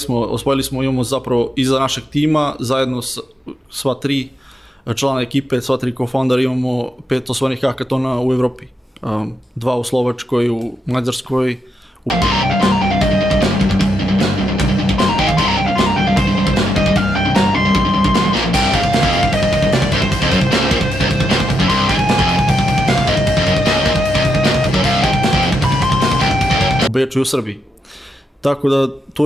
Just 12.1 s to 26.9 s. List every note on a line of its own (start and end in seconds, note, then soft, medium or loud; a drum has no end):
12.11 12.22 A#2 medium
12.11 12.21 F3 medium
12.11 12.21 F5 medium
12.22 12.50 C1 loud
12.22 12.40 C2 loud
12.22 12.40 G2 loud
12.22 12.41 C3 loud
12.22 12.31 C6 medium
12.22 kick loud
12.22 crash medium
12.32 12.43 A#5 medium
12.41 12.50 C2 medium
12.41 12.49 G2 medium
12.41 12.52 G5 medium
12.50 12.58 C2 medium
12.50 12.59 G2 medium
12.50 12.60 F5 medium
12.60 12.76 C1 medium
12.60 12.78 C2 medium
12.60 12.79 G2 medium
12.60 12.72 C6 medium
12.60 snare loud
12.60 crash medium
12.72 12.81 A#5 medium
12.81 12.96 C1 medium
12.81 12.90 C2 medium
12.81 12.89 G2 medium
12.81 12.91 G5 medium
12.90 13.00 C2 medium
12.90 13.00 G2 medium
12.90 13.01 F5 medium
13.01 13.15 C1 loud
13.01 13.10 C2 medium
13.01 13.09 G2 medium
13.01 13.39 D#5 loud
13.01 kick loud
13.01 crash medium
13.11 13.20 C2 medium
13.11 13.19 G2 medium
13.21 13.36 C1 medium
13.21 13.30 C2 medium
13.21 13.29 G2 medium
13.30 13.39 C2 medium
13.30 13.40 G2 medium
13.30 kick medium
13.41 13.56 G1 medium
13.41 13.50 C2 medium
13.41 13.50 G2 medium
13.41 snare loud
13.41 crash medium
13.51 13.59 C2 medium
13.51 13.58 G2 medium
13.60 13.75 G1 loud
13.60 13.68 C2 medium
13.60 13.68 G2 medium
13.60 kick medium
13.69 13.78 C2 medium
13.69 13.78 G2 medium
13.69 kick medium
13.79 13.95 C1 loud
13.79 13.97 C2 medium
13.79 13.98 G2 medium
13.79 kick loud
13.79 crash medium
13.99 14.14 C1 loud
13.99 14.07 C2 medium
13.99 14.07 G2 medium
14.08 14.18 C2 medium
14.08 14.18 G2 medium
14.19 14.34 G1 medium
14.19 14.37 C2 medium
14.19 14.37 G2 medium
14.19 snare loud
14.19 crash medium
14.38 14.54 C1 medium
14.38 14.48 C2 medium
14.38 14.47 G2 medium
14.48 14.57 C2 medium
14.48 14.58 G2 medium
14.58 14.74 C1 loud
14.58 14.67 C2 medium
14.58 14.67 G2 medium
14.58 kick loud
14.58 crash medium
14.68 14.77 C2 medium
14.68 14.77 G2 medium
14.78 14.94 C1 medium
14.78 14.88 C2 medium
14.78 14.87 G2 medium
14.89 14.97 C2 medium
14.89 14.98 G2 medium
14.89 kick medium
14.98 15.13 G1 medium
14.98 15.07 C2 medium
14.98 15.07 G2 medium
14.98 15.09 C6 loud
14.98 snare loud
14.98 crash medium
15.08 15.18 C2 medium
15.08 15.18 G2 medium
15.08 15.18 A#5 medium
15.18 15.33 G#1 medium
15.18 15.27 G#2 medium
15.18 15.27 D#3 medium
15.18 15.28 G#3 medium
15.18 15.27 G5 medium
15.18 kick medium
15.27 15.37 G#2 medium
15.27 15.38 D#3 medium
15.27 15.37 F5 loud
15.27 kick medium
15.37 15.66 C1 loud
15.37 15.56 C2 loud
15.37 15.56 G2 loud
15.37 15.57 C3 medium
15.37 15.47 C6 medium
15.37 kick loud
15.37 crash medium
15.48 15.57 A#5 medium
15.57 15.67 C2 medium
15.57 15.66 G2 medium
15.57 15.67 G5 medium
15.66 15.77 C2 medium
15.66 15.77 G2 medium
15.66 15.76 F5 medium
15.75 15.92 C1 medium
15.75 15.96 C2 medium
15.75 15.96 G2 medium
15.75 15.86 C6 medium
15.75 snare loud
15.75 crash medium
15.86 15.96 A#5 loud
15.96 16.12 C1 loud
15.96 16.06 C2 medium
15.96 16.06 G2 medium
15.96 16.07 G5 loud
16.07 16.15 C2 medium
16.07 16.16 G2 medium
16.07 16.17 F5 loud
16.16 16.31 C1 loud
16.16 16.27 C2 medium
16.16 16.26 G2 medium
16.16 16.55 C5 loud
16.16 kick loud
16.16 crash medium
16.27 16.36 C2 medium
16.27 16.36 G2 medium
16.37 16.51 C1 medium
16.37 16.46 C2 medium
16.37 16.45 G2 medium
16.46 16.56 C2 medium
16.46 16.56 G2 medium
16.46 kick medium
16.56 16.71 G1 medium
16.56 16.66 C2 medium
16.56 16.65 G2 medium
16.56 snare loud
16.56 crash medium
16.66 16.76 C2 medium
16.66 16.75 G2 medium
16.76 16.90 G1 medium
16.76 16.86 C2 medium
16.76 16.86 G2 medium
16.76 16.96 D#5 loud
16.76 kick medium
16.86 16.95 C2 medium
16.86 16.95 G2 medium
16.86 kick medium
16.96 17.10 C1 loud
16.96 17.14 C2 medium
16.96 17.14 G2 medium
16.96 17.15 F5 medium
16.96 kick loud
16.96 crash medium
17.15 17.30 C1 medium
17.15 17.25 C2 medium
17.15 17.24 G2 medium
17.15 17.35 G5 loud
17.25 17.33 C2 medium
17.25 17.33 G2 medium
17.35 17.49 G1 medium
17.35 17.53 C2 medium
17.35 17.53 G2 medium
17.35 17.55 A#5 medium
17.35 snare loud
17.35 crash medium
17.54 17.69 C1 loud
17.54 17.64 C2 medium
17.54 17.64 G2 medium
17.54 18.31 C6 loud
17.65 17.74 C2 medium
17.65 17.74 G2 medium
17.74 17.89 C1 loud
17.74 17.84 C2 medium
17.74 17.84 G2 medium
17.74 kick loud
17.74 crash medium
17.85 17.93 C2 medium
17.85 17.92 G2 medium
17.94 18.09 C1 medium
17.94 18.04 C2 medium
17.94 18.03 G2 medium
18.04 18.13 C2 medium
18.04 18.13 G2 medium
18.04 kick medium
18.14 18.29 A1 medium
18.14 18.23 C2 medium
18.14 18.23 G2 medium
18.14 snare loud
18.14 crash medium
18.24 18.33 C2 medium
18.24 18.33 G2 medium
18.33 18.48 A#1 medium
18.33 18.42 A#2 medium
18.33 18.42 F3 medium
18.33 18.43 A#3 loud
18.33 snare medium
18.44 18.53 A#2 medium
18.44 18.54 F3 medium
18.53 18.72 C1 loud
18.53 18.73 C2 loud
18.53 18.74 G5 medium
18.53 kick loud
18.53 crash loud
18.53 crash medium
18.73 18.83 G#1 loud
18.73 18.82 G#2 loud
18.73 19.29 F5 medium
18.73 kick loud
18.73 crash medium
18.83 18.93 C1 medium
18.83 18.92 C2 medium
18.83 kick medium
18.93 19.03 C1 medium
18.93 19.02 C2 medium
18.93 snare loud
18.93 crash medium
19.02 19.22 F1 medium
19.02 19.22 F2 medium
19.02 kick medium
19.13 crash medium
19.23 19.32 C1 medium
19.23 19.31 C2 medium
19.23 kick medium
19.33 19.42 C1 medium
19.33 19.42 C2 medium
19.33 19.73 D#5 loud
19.33 kick medium
19.33 crash medium
19.43 19.52 C1 medium
19.43 19.52 C2 medium
19.43 kick medium
19.53 19.62 C1 medium
19.53 19.63 C2 medium
19.53 kick medium
19.53 crash medium
19.62 19.72 C1 medium
19.62 19.72 C2 medium
19.62 kick medium
19.72 19.81 C1 medium
19.72 19.81 C2 medium
19.72 19.91 D5 medium
19.72 snare loud
19.72 crash medium
19.82 19.91 C1 medium
19.82 19.92 C2 medium
19.82 kick medium
19.92 20.01 C1 medium
19.92 20.01 C2 loud
19.92 21.46 C5 medium
19.92 kick medium
19.92 crash medium
20.02 20.20 C1 medium
20.02 20.17 C2 medium
20.02 kick medium
20.12 kick medium
20.12 crash medium
20.22 20.31 F1 medium
20.22 20.31 F2 loud
20.22 kick medium
20.31 20.41 F#1 loud
20.31 20.40 F#2 loud
20.31 kick medium
20.31 crash medium
20.41 20.51 C1 medium
20.41 20.50 C2 medium
20.41 kick medium
20.51 20.69 C#1 medium
20.51 20.70 C#2 loud
20.51 snare loud
20.51 crash medium
20.70 20.80 A#1 loud
20.70 20.79 A#2 loud
20.70 kick loud
20.70 crash medium
20.80 20.99 C1 medium
20.80 20.96 C2 medium
20.80 kick medium
20.91 crash medium
21.00 21.10 C1 medium
21.00 21.08 C2 loud
21.00 kick medium
21.10 21.20 C1 medium
21.10 21.19 C2 medium
21.10 kick medium
21.10 crash medium
21.20 21.29 C1 medium
21.20 21.29 C2 medium
21.20 kick medium
21.29 21.39 C#1 loud
21.29 21.39 C#2 loud
21.29 snare loud
21.29 crash medium
21.39 21.49 C1 medium
21.39 21.47 C2 medium
21.39 kick medium
21.49 21.59 C1 medium
21.49 21.58 C2 medium
21.49 kick medium
21.49 crash medium
21.59 21.69 F#1 loud
21.59 21.68 F#2 loud
21.59 kick medium
21.69 21.88 C1 loud
21.69 21.88 C2 loud
21.69 21.89 C6 loud
21.69 kick medium
21.69 crash medium
21.88 21.98 G#1 loud
21.88 21.97 G#2 loud
21.88 22.49 G#5 loud
21.88 kick loud
21.88 crash medium
21.98 22.08 C1 medium
21.98 22.07 C2 medium
21.98 kick medium
22.09 22.18 C1 medium
22.09 22.18 C2 medium
22.09 snare loud
22.09 crash medium
22.18 22.37 F1 loud
22.18 22.37 F2 loud
22.18 kick loud
22.29 crash medium
22.38 22.48 C1 medium
22.38 22.47 C2 medium
22.38 kick medium
22.48 22.57 C1 medium
22.48 22.57 C2 medium
22.48 22.89 G5 loud
22.48 kick medium
22.48 crash medium
22.58 22.67 C1 medium
22.58 22.66 C2 medium
22.58 kick medium
22.68 22.77 C1 medium
22.68 22.76 C2 medium
22.68 kick medium
22.68 crash medium
22.77 22.87 C1 medium
22.77 22.87 C2 medium
22.77 kick medium
22.87 22.96 C1 medium
22.87 22.96 C2 medium
22.87 23.08 F5 loud
22.87 snare loud
22.87 crash medium
22.97 23.06 C1 medium
22.97 23.06 C2 medium
22.97 kick medium
23.07 23.16 C1 medium
23.07 23.15 C2 loud
23.07 24.65 D#5 medium
23.07 kick medium
23.07 crash medium
23.16 23.35 C1 medium
23.16 23.32 C2 medium
23.16 kick medium
23.27 kick loud
23.27 crash medium
23.37 23.46 F1 medium
23.37 23.45 F2 loud
23.37 kick medium
23.46 23.56 F#1 loud
23.46 23.55 F#2 loud
23.46 kick medium
23.46 crash medium
23.55 23.66 C1 medium
23.55 23.65 C2 medium
23.55 kick medium
23.65 23.84 C#1 medium
23.65 23.84 C#2 loud
23.65 snare loud
23.65 crash medium
23.84 23.95 A#1 medium
23.84 23.94 A#2 loud
23.84 kick loud
23.84 crash medium
23.94 24.14 C1 medium
23.94 24.10 C2 medium
23.94 kick medium
24.05 crash medium
24.14 24.24 C1 medium
24.14 24.23 C2 medium
24.14 kick loud
24.24 24.34 C1 medium
24.24 24.33 C2 medium
24.24 kick medium
24.24 crash medium
24.34 24.44 C1 medium
24.34 24.43 C2 medium
24.34 kick medium
24.43 24.54 C#1 medium
24.43 24.53 C#2 loud
24.43 snare loud
24.43 crash medium
24.53 24.64 C1 medium
24.53 24.63 C2 medium
24.53 kick medium
24.64 24.73 C1 medium
24.64 24.72 C2 medium
24.64 kick medium
24.64 crash medium
24.73 24.83 F#1 medium
24.73 24.82 F#2 medium
24.73 kick medium
24.83 25.02 C1 loud
24.83 25.02 C2 loud
24.83 25.03 F5 medium
24.83 kick medium
24.83 crash medium
25.03 25.13 G#1 loud
25.03 25.12 G#2 loud
25.03 25.42 G5 loud
25.03 kick loud
25.03 crash medium
25.12 25.23 C1 medium
25.12 25.22 C2 medium
25.12 kick medium
25.23 25.32 C1 medium
25.23 25.32 C2 medium
25.23 snare loud
25.23 crash medium
25.32 25.51 F1 loud
25.32 25.51 F2 loud
25.32 kick medium
25.43 crash medium
25.51 25.62 C1 medium
25.51 25.60 C2 medium
25.51 kick loud
25.61 25.72 C1 medium
25.61 25.69 C2 medium
25.61 25.81 B5 loud
25.61 kick medium
25.61 crash medium
25.71 25.81 C1 medium
25.71 25.79 C2 medium
25.71 kick medium
25.80 25.91 C1 medium
25.80 25.88 C2 medium
25.80 26.23 C6 loud
25.80 kick medium
25.80 crash medium
25.89 26.01 C1 medium
25.89 25.99 C2 medium
25.89 kick medium
26.00 26.11 C1 medium
26.00 26.09 C2 medium
26.00 snare loud
26.00 crash medium
26.10 26.21 C1 medium
26.10 26.18 C2 medium
26.10 kick medium
26.19 26.31 C1 medium
26.19 26.29 C2 medium
26.19 26.76 G5 medium
26.19 kick medium
26.19 crash medium
26.30 26.50 C1 medium
26.30 26.46 C2 medium
26.30 kick medium
26.41 kick medium
26.41 crash medium
26.50 26.60 F1 medium
26.50 26.59 F2 loud
26.50 kick medium
26.59 26.70 F#1 loud
26.59 26.69 F#2 loud
26.59 kick medium
26.59 crash medium
26.69 26.79 C1 medium
26.69 26.79 C2 medium
26.69 kick medium
26.79 26.87 C#1 loud
26.79 26.87 C#2 loud
26.79 snare loud
26.79 crash medium